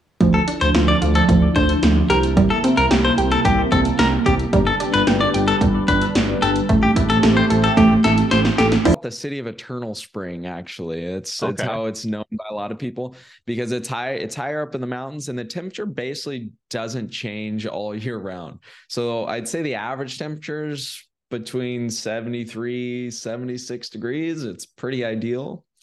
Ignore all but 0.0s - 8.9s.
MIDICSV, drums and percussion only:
0, 0, Header, 1, 2, 480
1, 0, Start_track
1, 0, Key_signature, -1, "minor"
1, 0, Tempo, 540541
1, 183, Time_signature, 4, 2, 24, 8
1, 7942, End_track
2, 0, Start_track
2, 0, Title_t, "Drums"
2, 183, Note_on_c, 9, 36, 99
2, 183, Note_on_c, 9, 42, 53
2, 272, Note_off_c, 9, 36, 0
2, 272, Note_off_c, 9, 42, 0
2, 424, Note_on_c, 9, 42, 85
2, 512, Note_off_c, 9, 42, 0
2, 544, Note_on_c, 9, 42, 56
2, 633, Note_off_c, 9, 42, 0
2, 662, Note_on_c, 9, 42, 70
2, 663, Note_on_c, 9, 38, 99
2, 751, Note_off_c, 9, 42, 0
2, 752, Note_off_c, 9, 38, 0
2, 905, Note_on_c, 9, 42, 66
2, 993, Note_off_c, 9, 42, 0
2, 1023, Note_on_c, 9, 42, 52
2, 1112, Note_off_c, 9, 42, 0
2, 1142, Note_on_c, 9, 36, 91
2, 1145, Note_on_c, 9, 42, 70
2, 1231, Note_off_c, 9, 36, 0
2, 1234, Note_off_c, 9, 42, 0
2, 1382, Note_on_c, 9, 42, 72
2, 1383, Note_on_c, 9, 36, 79
2, 1471, Note_off_c, 9, 42, 0
2, 1472, Note_off_c, 9, 36, 0
2, 1501, Note_on_c, 9, 42, 55
2, 1590, Note_off_c, 9, 42, 0
2, 1623, Note_on_c, 9, 42, 77
2, 1624, Note_on_c, 9, 38, 105
2, 1712, Note_off_c, 9, 42, 0
2, 1713, Note_off_c, 9, 38, 0
2, 1865, Note_on_c, 9, 42, 74
2, 1954, Note_off_c, 9, 42, 0
2, 1984, Note_on_c, 9, 42, 50
2, 2072, Note_off_c, 9, 42, 0
2, 2103, Note_on_c, 9, 36, 106
2, 2104, Note_on_c, 9, 42, 56
2, 2192, Note_off_c, 9, 36, 0
2, 2192, Note_off_c, 9, 42, 0
2, 2344, Note_on_c, 9, 42, 82
2, 2433, Note_off_c, 9, 42, 0
2, 2464, Note_on_c, 9, 42, 54
2, 2553, Note_off_c, 9, 42, 0
2, 2583, Note_on_c, 9, 38, 104
2, 2583, Note_on_c, 9, 42, 74
2, 2672, Note_off_c, 9, 38, 0
2, 2672, Note_off_c, 9, 42, 0
2, 2824, Note_on_c, 9, 42, 67
2, 2913, Note_off_c, 9, 42, 0
2, 2944, Note_on_c, 9, 42, 53
2, 3033, Note_off_c, 9, 42, 0
2, 3062, Note_on_c, 9, 36, 91
2, 3066, Note_on_c, 9, 42, 72
2, 3151, Note_off_c, 9, 36, 0
2, 3154, Note_off_c, 9, 42, 0
2, 3302, Note_on_c, 9, 36, 81
2, 3304, Note_on_c, 9, 42, 73
2, 3391, Note_off_c, 9, 36, 0
2, 3392, Note_off_c, 9, 42, 0
2, 3421, Note_on_c, 9, 42, 56
2, 3510, Note_off_c, 9, 42, 0
2, 3542, Note_on_c, 9, 42, 79
2, 3544, Note_on_c, 9, 38, 109
2, 3631, Note_off_c, 9, 42, 0
2, 3633, Note_off_c, 9, 38, 0
2, 3783, Note_on_c, 9, 36, 83
2, 3785, Note_on_c, 9, 42, 78
2, 3872, Note_off_c, 9, 36, 0
2, 3874, Note_off_c, 9, 42, 0
2, 3902, Note_on_c, 9, 42, 50
2, 3991, Note_off_c, 9, 42, 0
2, 4023, Note_on_c, 9, 36, 105
2, 4023, Note_on_c, 9, 42, 54
2, 4112, Note_off_c, 9, 36, 0
2, 4112, Note_off_c, 9, 42, 0
2, 4264, Note_on_c, 9, 42, 84
2, 4353, Note_off_c, 9, 42, 0
2, 4384, Note_on_c, 9, 42, 56
2, 4473, Note_off_c, 9, 42, 0
2, 4503, Note_on_c, 9, 38, 102
2, 4503, Note_on_c, 9, 42, 73
2, 4592, Note_off_c, 9, 38, 0
2, 4592, Note_off_c, 9, 42, 0
2, 4745, Note_on_c, 9, 42, 68
2, 4834, Note_off_c, 9, 42, 0
2, 4865, Note_on_c, 9, 42, 53
2, 4953, Note_off_c, 9, 42, 0
2, 4982, Note_on_c, 9, 36, 93
2, 4985, Note_on_c, 9, 42, 70
2, 5071, Note_off_c, 9, 36, 0
2, 5074, Note_off_c, 9, 42, 0
2, 5222, Note_on_c, 9, 36, 82
2, 5223, Note_on_c, 9, 42, 76
2, 5311, Note_off_c, 9, 36, 0
2, 5312, Note_off_c, 9, 42, 0
2, 5341, Note_on_c, 9, 42, 55
2, 5430, Note_off_c, 9, 42, 0
2, 5464, Note_on_c, 9, 42, 78
2, 5465, Note_on_c, 9, 38, 102
2, 5553, Note_off_c, 9, 42, 0
2, 5554, Note_off_c, 9, 38, 0
2, 5706, Note_on_c, 9, 42, 78
2, 5795, Note_off_c, 9, 42, 0
2, 5823, Note_on_c, 9, 42, 49
2, 5911, Note_off_c, 9, 42, 0
2, 5942, Note_on_c, 9, 42, 56
2, 5943, Note_on_c, 9, 36, 101
2, 6031, Note_off_c, 9, 36, 0
2, 6031, Note_off_c, 9, 42, 0
2, 6182, Note_on_c, 9, 36, 88
2, 6184, Note_on_c, 9, 42, 83
2, 6271, Note_off_c, 9, 36, 0
2, 6273, Note_off_c, 9, 42, 0
2, 6304, Note_on_c, 9, 42, 57
2, 6393, Note_off_c, 9, 42, 0
2, 6422, Note_on_c, 9, 38, 100
2, 6422, Note_on_c, 9, 42, 75
2, 6510, Note_off_c, 9, 42, 0
2, 6511, Note_off_c, 9, 38, 0
2, 6664, Note_on_c, 9, 42, 67
2, 6753, Note_off_c, 9, 42, 0
2, 6782, Note_on_c, 9, 42, 51
2, 6871, Note_off_c, 9, 42, 0
2, 6902, Note_on_c, 9, 36, 94
2, 6903, Note_on_c, 9, 38, 52
2, 6905, Note_on_c, 9, 42, 75
2, 6991, Note_off_c, 9, 36, 0
2, 6992, Note_off_c, 9, 38, 0
2, 6993, Note_off_c, 9, 42, 0
2, 7142, Note_on_c, 9, 38, 61
2, 7142, Note_on_c, 9, 42, 74
2, 7230, Note_off_c, 9, 42, 0
2, 7231, Note_off_c, 9, 38, 0
2, 7261, Note_on_c, 9, 42, 56
2, 7350, Note_off_c, 9, 42, 0
2, 7382, Note_on_c, 9, 38, 72
2, 7382, Note_on_c, 9, 42, 77
2, 7471, Note_off_c, 9, 38, 0
2, 7471, Note_off_c, 9, 42, 0
2, 7503, Note_on_c, 9, 38, 71
2, 7591, Note_off_c, 9, 38, 0
2, 7622, Note_on_c, 9, 38, 88
2, 7624, Note_on_c, 9, 42, 78
2, 7711, Note_off_c, 9, 38, 0
2, 7713, Note_off_c, 9, 42, 0
2, 7742, Note_on_c, 9, 42, 49
2, 7743, Note_on_c, 9, 38, 79
2, 7831, Note_off_c, 9, 42, 0
2, 7832, Note_off_c, 9, 38, 0
2, 7862, Note_on_c, 9, 36, 105
2, 7862, Note_on_c, 9, 42, 59
2, 7862, Note_on_c, 9, 49, 83
2, 7942, Note_off_c, 9, 36, 0
2, 7942, Note_off_c, 9, 42, 0
2, 7942, Note_off_c, 9, 49, 0
2, 7942, End_track
0, 0, End_of_file